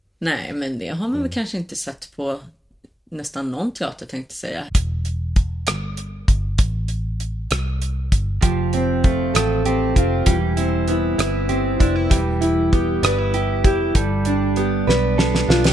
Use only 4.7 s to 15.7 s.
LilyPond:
<<
  \new Staff \with { instrumentName = "Steel-string acoustic guitar" } { \time 6/8 \key e \phrygian \tempo 4. = 65 r2. | r2. | f8 c'8 f'8 a'8 c'8 f'8 | e8 c'8 e'8 b'8 c'8 e'8 |
e8 e'8 g'8 b'8 e'8 g'8 | g8 d'8 g'8 b'8 d'8 f'16 g'16 | }
  \new Staff \with { instrumentName = "Clean electric guitar" } { \time 6/8 \key e \phrygian r2. | r2. | <f g'>8 c'8 a8 c'8 g'8 c'8 | <g g'>8 e'8 b8 e'8 g'8 d'16 e'16 |
<g g'>8 e'8 b8 d'16 e'16 g'8 e'8 | <g a'>8 d'8 b8 d'8 a'8 d'8 | }
  \new Staff \with { instrumentName = "Fingered electric bass" } { \clef bass \time 6/8 \key e \phrygian e,,4. g,,4 g,,8 | a,,4. c,4 g,,8 | f,,4. a,,4 f,,8 | e,,4. g,,4 f,,8 |
e,,4. g,,4 f,,8 | g,,4. b,,4 b,,8 | }
  \new DrumStaff \with { instrumentName = "Drums" } \drummode { \time 6/8 <hh bd>8 hh8 <hh bd>8 <hh ss>8 hh8 <hh bd>8 | <hh bd>8 hh8 hh8 <hh ss>8 hh8 <hh bd>8 | <hh bd>8 hh8 <hh bd>8 <hh ss>8 hh8 <hh bd>8 | <hh bd>8 hh8 hh8 <hh ss>8 hh8 <hh bd>8 |
<hh bd>8 hh8 <hh bd>8 <hh ss>8 hh8 <hh bd>8 | <hh bd>8 hh8 hh8 sn8 sn16 sn16 sn16 sn16 | }
>>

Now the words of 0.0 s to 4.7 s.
Nej, men det har man Mm. väl kanske inte sett på nästan någon teater tänkte jag säga.